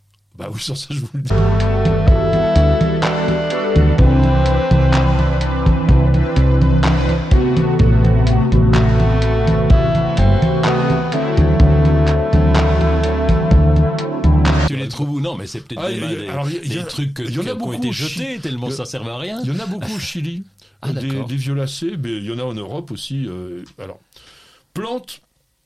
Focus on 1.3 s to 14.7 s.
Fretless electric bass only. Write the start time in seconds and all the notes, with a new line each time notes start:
Already playing: G1
2.55 D2
3.76 D2
3.99 C2
4.71 C2
5.89 C2
6.36 C2
7.80 A1
8.52 A1
10.18 F#1
11.38 D2
11.60 D2
12.34 D2
13.51 D2
14.24 D2